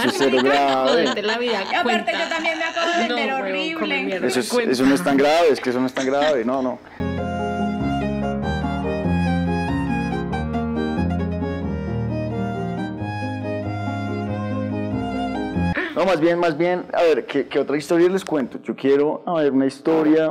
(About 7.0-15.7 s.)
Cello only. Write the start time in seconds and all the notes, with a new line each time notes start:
Already playing: G#3
7.18 G#3
7.80 G#3
8.42 G3
9.05 F3
9.68 F3
10.32 A#3
10.98 G#3
11.65 G3
12.34 G3
12.56 F3
12.78 G3
13.01 G#3
15.56 F3